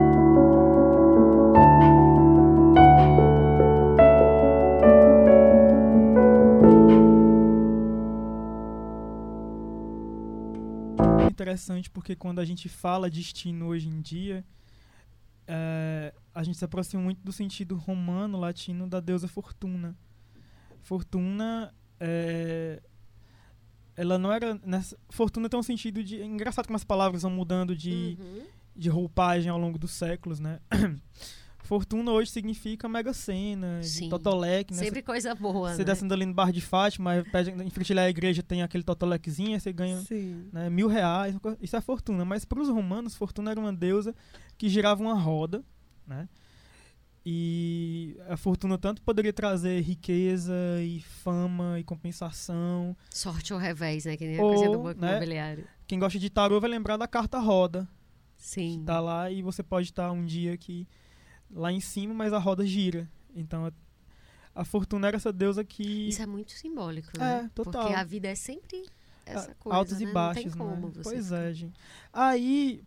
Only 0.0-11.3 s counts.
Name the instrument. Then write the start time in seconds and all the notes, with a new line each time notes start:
grand piano
Already playing: D2 E4 F#4 B5
0.17 E4
0.36 C#4
0.57 F#4
0.77 C#4
0.97 E4
1.16 A3
1.37 C#4
1.55 D2 A5
1.77 E4
1.97 F#4
2.18 E4
2.38 F#4
2.57 E4
2.76 D2 F#5
2.98 F#4
3.18 A4
3.40 F#4
3.60 A4
3.81 F#4
3.99 C#4 E5
4.21 A4
4.42 C#4
4.62 F#4
4.83 A3 D5
5.07 C#4
5.27 F#4 C#5
5.51 A3
5.72 C#4
5.94 A3
6.16 F#4 B4
6.41 A3
6.61 A1 A3 C#4 E4 G#4 A4
10.99 A1
11.21 E2